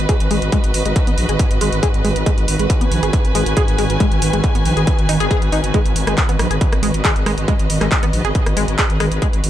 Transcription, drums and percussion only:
0.09 kick loud
0.09 closed hi-hat medium
0.20 closed hi-hat medium
0.31 open hi-hat medium
0.42 closed hi-hat medium
0.52 kick loud
0.52 closed hi-hat medium
0.64 closed hi-hat medium
0.74 open hi-hat loud
0.86 closed hi-hat medium
0.96 kick loud
0.96 closed hi-hat medium
1.07 closed hi-hat medium
1.18 open hi-hat loud
1.29 closed hi-hat medium
1.39 kick loud
1.39 closed hi-hat medium
1.51 closed hi-hat medium
1.61 open hi-hat loud
1.72 closed hi-hat medium
1.83 kick loud
1.83 closed hi-hat medium
1.94 closed hi-hat medium
2.05 open hi-hat loud
2.16 closed hi-hat medium
2.26 kick loud
2.26 closed hi-hat medium
2.38 closed hi-hat medium
2.48 open hi-hat loud
2.59 closed hi-hat medium
2.70 kick loud
2.70 closed hi-hat medium
2.81 closed hi-hat medium
2.92 open hi-hat medium
3.03 closed hi-hat medium
3.13 kick loud
3.13 closed hi-hat medium
3.25 closed hi-hat medium
3.35 open hi-hat loud
3.46 closed hi-hat medium
3.57 kick loud
3.57 closed hi-hat medium
3.68 closed hi-hat medium
3.78 open hi-hat loud
3.90 closed hi-hat medium
4.00 kick loud
4.00 closed hi-hat medium
4.12 closed hi-hat medium
4.22 open hi-hat loud
4.33 closed hi-hat medium
4.44 kick loud
4.44 closed hi-hat medium
4.55 closed hi-hat medium
4.65 open hi-hat medium
4.77 closed hi-hat medium
4.87 kick loud
4.87 closed hi-hat medium
4.99 closed hi-hat soft
5.09 open hi-hat loud
5.20 closed hi-hat medium
5.31 kick loud
5.31 closed hi-hat medium
5.42 closed hi-hat soft
5.52 open hi-hat loud
5.64 closed hi-hat medium
5.74 kick loud
5.74 closed hi-hat medium
5.86 closed hi-hat soft
5.96 open hi-hat loud
6.07 cross-stick loud
6.07 closed hi-hat medium
6.18 kick loud
6.18 clap loud
6.18 closed hi-hat medium
6.29 closed hi-hat medium
6.39 cross-stick loud
6.39 open hi-hat medium
6.51 closed hi-hat medium
6.61 kick loud
6.61 closed hi-hat medium
6.73 cross-stick medium
6.73 closed hi-hat soft
6.83 open hi-hat loud
6.94 closed hi-hat medium
7.05 kick loud
7.05 clap loud
7.05 closed hi-hat medium
7.16 closed hi-hat soft
7.26 cross-stick medium
7.26 open hi-hat loud
7.38 closed hi-hat medium
7.48 kick loud
7.48 closed hi-hat medium
7.59 closed hi-hat soft
7.70 open hi-hat loud
7.81 cross-stick medium
7.81 clap soft
7.81 closed hi-hat medium
7.92 kick loud
7.92 clap loud
7.92 closed hi-hat medium
8.03 closed hi-hat medium
8.13 open hi-hat medium
8.25 closed hi-hat soft
8.35 kick loud
8.35 closed hi-hat medium
8.46 cross-stick medium
8.46 closed hi-hat soft
8.57 open hi-hat loud
8.68 closed hi-hat medium
8.78 kick loud
8.78 clap loud
8.78 closed hi-hat medium
8.90 closed hi-hat medium
9.00 cross-stick medium
9.00 open hi-hat medium
9.12 closed hi-hat soft
9.22 kick loud
9.22 closed hi-hat medium
9.33 closed hi-hat medium
9.44 open hi-hat loud

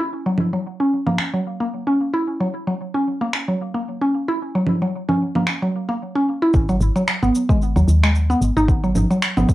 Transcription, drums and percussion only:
0.38 low conga medium
1.07 low conga medium
1.18 finger snap medium
3.33 finger snap medium
4.66 low conga medium
5.09 low conga medium
5.35 low conga medium
5.47 finger snap medium
6.54 kick loud
6.54 cabasa soft
6.69 cabasa soft
6.81 cabasa medium
6.96 cabasa soft
7.08 finger snap medium
7.08 cabasa soft
7.23 cabasa soft
7.35 cabasa medium
7.49 kick loud
7.49 cabasa soft
7.62 cabasa soft
7.77 cabasa soft
7.88 cabasa medium
8.04 finger snap medium
8.04 cabasa soft
8.15 cabasa soft
8.31 cabasa soft
8.42 cabasa medium
8.57 cabasa soft
8.68 kick loud
8.68 cabasa soft
8.84 cabasa soft
8.95 low conga medium
8.95 cabasa medium
9.11 cabasa soft
9.22 finger snap medium
9.22 cabasa soft
9.37 low conga medium
9.37 cabasa soft
9.49 kick loud
9.49 cabasa medium

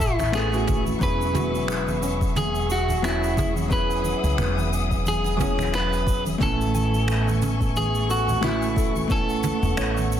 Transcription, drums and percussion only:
0.00 kick medium
0.00 shaker medium
0.19 finger snap soft
0.19 high conga medium
0.19 low conga medium
0.19 shaker soft
0.33 finger snap loud
0.33 shaker medium
0.53 shaker soft
0.67 kick loud
0.67 mid tom medium
0.67 shaker medium
0.86 muted conga soft
0.86 high conga medium
0.86 shaker soft
1.01 kick loud
1.01 shaker medium
1.21 shaker soft
1.35 mid tom medium
1.35 muted conga soft
1.35 high conga medium
1.35 shaker medium
1.55 shaker soft
1.68 finger snap medium
1.68 shaker medium
1.87 high conga medium
1.87 shaker soft
2.03 shaker medium
2.21 kick medium
2.21 muted conga medium
2.21 shaker medium
2.36 mid tom medium
2.36 high conga medium
2.36 shaker medium
2.55 shaker soft
2.70 shaker medium
2.88 high conga medium
2.88 low conga medium
2.88 shaker medium
3.04 finger snap medium
3.04 shaker medium
3.24 shaker soft
3.37 kick loud
3.37 mid tom medium
3.37 shaker medium
3.56 high conga loud
3.56 shaker medium
3.71 kick loud
3.71 shaker medium
3.91 shaker soft
4.04 muted conga soft
4.04 high conga medium
4.04 shaker medium
4.24 shaker medium
4.38 finger snap medium
4.38 mid tom medium
4.38 shaker medium
4.58 high conga medium
4.58 shaker soft
4.73 shaker medium
4.91 kick medium
4.91 muted conga medium
4.91 shaker soft
5.06 high conga medium
5.06 shaker medium
5.24 muted conga medium
5.24 shaker soft
5.39 kick medium
5.39 mid tom medium
5.39 shaker medium
5.58 finger snap soft
5.58 high conga medium
5.58 low conga medium
5.58 shaker soft
5.74 finger snap loud
5.74 shaker medium
5.93 shaker soft
6.07 kick loud
6.07 shaker medium
6.26 muted conga soft
6.26 high conga medium
6.26 shaker medium
6.40 kick loud
6.40 mid tom medium
6.40 shaker medium
6.61 shaker soft
6.74 muted conga soft
6.74 high conga medium
6.74 shaker medium
6.94 shaker soft
7.08 finger snap loud
7.08 shaker medium
7.27 high conga medium
7.27 shaker soft
7.42 mid tom medium
7.42 shaker medium
7.61 kick medium
7.61 muted conga medium
7.61 shaker soft
7.76 high conga medium
7.76 shaker medium
7.95 shaker soft
8.10 shaker medium
8.28 high conga medium
8.28 low conga medium
8.28 shaker medium
8.43 finger snap loud
8.43 mid tom medium
8.43 shaker medium
8.62 shaker soft
8.76 kick loud
8.76 shaker medium
8.96 high conga medium
8.96 shaker medium
9.10 kick loud
9.10 shaker medium
9.29 shaker soft
9.43 mid tom medium
9.43 muted conga soft
9.43 high conga medium
9.43 shaker medium
9.63 shaker soft
9.77 finger snap loud
9.77 shaker medium
9.97 high conga medium
9.97 shaker soft
10.12 shaker medium

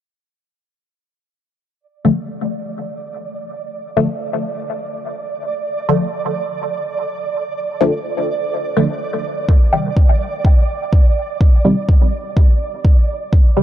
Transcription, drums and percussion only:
9.49 kick loud
9.97 kick loud
10.45 kick loud
10.93 kick loud
11.41 kick loud
11.89 kick loud
12.37 kick loud
12.85 kick loud
13.33 kick loud

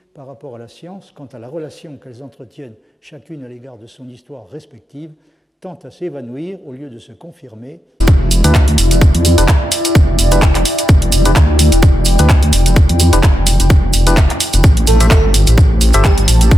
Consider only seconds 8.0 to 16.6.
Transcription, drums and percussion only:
8.07 kick loud
8.07 cabasa soft
8.31 open hi-hat loud
8.31 cabasa medium
8.44 closed hi-hat medium
8.44 cabasa soft
8.55 kick loud
8.55 clap loud
8.55 cabasa soft
8.68 closed hi-hat soft
8.78 open hi-hat loud
8.78 cabasa medium
8.91 closed hi-hat medium
8.91 cabasa soft
9.01 kick loud
9.01 cabasa soft
9.15 closed hi-hat medium
9.25 open hi-hat loud
9.25 cabasa medium
9.38 closed hi-hat medium
9.38 cabasa soft
9.48 kick loud
9.48 clap loud
9.48 cabasa soft
9.72 open hi-hat loud
9.72 cabasa medium
9.85 closed hi-hat medium
9.85 cabasa soft
9.95 kick loud
9.95 cabasa soft
10.19 open hi-hat loud
10.19 cabasa medium
10.31 closed hi-hat medium
10.31 cabasa medium
10.42 kick loud
10.42 clap loud
10.42 cabasa soft
10.55 clap soft
10.55 closed hi-hat soft
10.65 open hi-hat loud
10.65 cabasa medium
10.78 closed hi-hat medium
10.78 cabasa soft
10.89 kick loud
10.89 cabasa soft
11.02 closed hi-hat soft
11.12 open hi-hat loud
11.12 cabasa medium
11.25 closed hi-hat medium
11.25 cabasa soft
11.36 kick loud
11.36 clap loud
11.36 cabasa soft
11.59 open hi-hat loud
11.59 cabasa loud
11.72 closed hi-hat medium
11.72 cabasa medium
11.82 kick loud
11.82 cabasa soft
12.05 open hi-hat loud
12.05 cabasa medium
12.19 closed hi-hat medium
12.19 cabasa medium
12.29 kick loud
12.29 clap loud
12.29 cabasa soft
12.43 closed hi-hat soft
12.53 open hi-hat loud
12.53 cabasa medium
12.66 closed hi-hat medium
12.66 cabasa soft
12.76 kick loud
12.76 cabasa soft
12.89 closed hi-hat soft
13.00 open hi-hat loud
13.00 cabasa medium
13.13 closed hi-hat medium
13.13 cabasa soft
13.23 kick loud
13.23 clap loud
13.23 cabasa soft
13.47 open hi-hat loud
13.47 cabasa medium
13.60 closed hi-hat medium
13.60 cabasa medium
13.70 kick loud
13.70 cabasa soft
13.93 open hi-hat loud
13.93 cabasa medium
14.07 closed hi-hat medium
14.07 cabasa soft
14.17 kick loud
14.17 clap loud
14.17 cabasa soft
14.30 clap soft
14.30 closed hi-hat soft
14.40 open hi-hat loud
14.40 cabasa medium
14.53 closed hi-hat medium
14.53 cabasa soft
14.63 kick loud
14.63 cabasa soft
14.77 closed hi-hat soft
14.87 open hi-hat loud
14.87 cabasa medium
15.00 closed hi-hat medium
15.00 cabasa soft
15.11 kick loud
15.11 clap loud
15.11 cabasa soft
15.34 open hi-hat loud
15.34 cabasa medium
15.47 closed hi-hat medium
15.47 cabasa soft
15.58 kick loud
15.58 cabasa soft
15.81 open hi-hat medium
15.81 cabasa medium
15.93 closed hi-hat medium
15.93 cabasa soft
16.04 kick loud
16.04 clap loud
16.04 cabasa soft
16.18 closed hi-hat soft
16.28 open hi-hat loud
16.28 cabasa medium
16.41 closed hi-hat medium
16.41 cabasa soft
16.51 kick loud
16.51 cabasa soft

